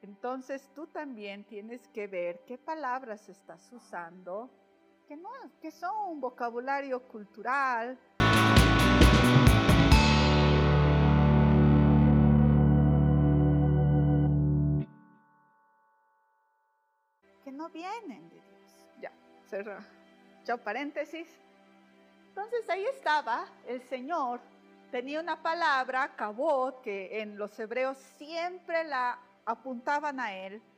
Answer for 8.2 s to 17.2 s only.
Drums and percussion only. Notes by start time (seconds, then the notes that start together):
8.33 ride, shaker
8.46 shaker
8.56 kick, snare, ride, shaker
8.79 ride, shaker
9.01 kick, snare, shaker
9.13 snare, shaker
9.24 shaker
9.35 high tom
9.47 kick, mid tom, shaker
9.69 floor tom, shaker
9.80 floor tom
9.92 kick, crash, shaker